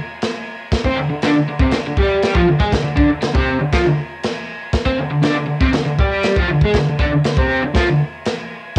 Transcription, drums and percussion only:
0.22 snare, crash
0.72 kick, snare, crash
0.85 kick
1.22 snare, crash
1.59 kick
1.71 snare, crash
1.97 kick
2.23 snare, crash
2.35 kick
2.60 kick
2.72 kick, snare, crash
2.97 kick
3.22 snare, crash
3.35 kick
3.72 kick, snare, crash
4.23 snare, crash
4.73 kick, snare, crash
4.85 kick
5.23 snare, crash
5.61 kick
5.73 snare, crash
5.98 kick
6.23 snare, crash
6.36 kick
6.61 kick
6.74 kick, snare, crash
6.99 kick
7.24 snare, crash
7.37 kick
7.75 kick, snare, crash
8.25 snare, crash

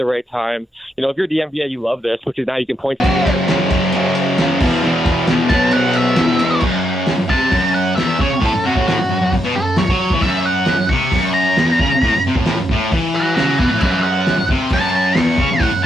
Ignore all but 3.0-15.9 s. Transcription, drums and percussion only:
3.04 kick, ride
3.26 kick, snare, ride
3.48 snare, ride
3.70 kick, ride
3.92 ride
4.15 ride
4.38 snare, ride
4.60 kick, crash
5.05 kick, snare, ride
5.27 snare, ride
5.50 kick, ride
5.71 ride
5.93 ride
6.16 snare, ride
6.39 ride
6.60 kick, crash
7.06 snare, open hi-hat
7.29 kick
7.52 kick, open hi-hat
7.98 snare, open hi-hat
8.19 kick
8.42 kick, open hi-hat
8.76 kick
8.88 snare, open hi-hat
9.32 kick, open hi-hat
9.76 snare, open hi-hat
9.88 kick
10.10 kick
10.21 kick, open hi-hat
10.66 snare, open hi-hat
10.89 kick
11.12 kick, open hi-hat
11.57 snare, open hi-hat
11.79 kick
12.02 kick, open hi-hat
12.35 kick
12.46 snare, open hi-hat
12.69 kick
12.92 kick, open hi-hat
13.37 snare, open hi-hat
13.59 kick
13.81 kick, crash
14.26 snare, open hi-hat
14.49 kick
14.70 kick, open hi-hat
15.15 snare, open hi-hat
15.38 kick
15.60 kick, open hi-hat

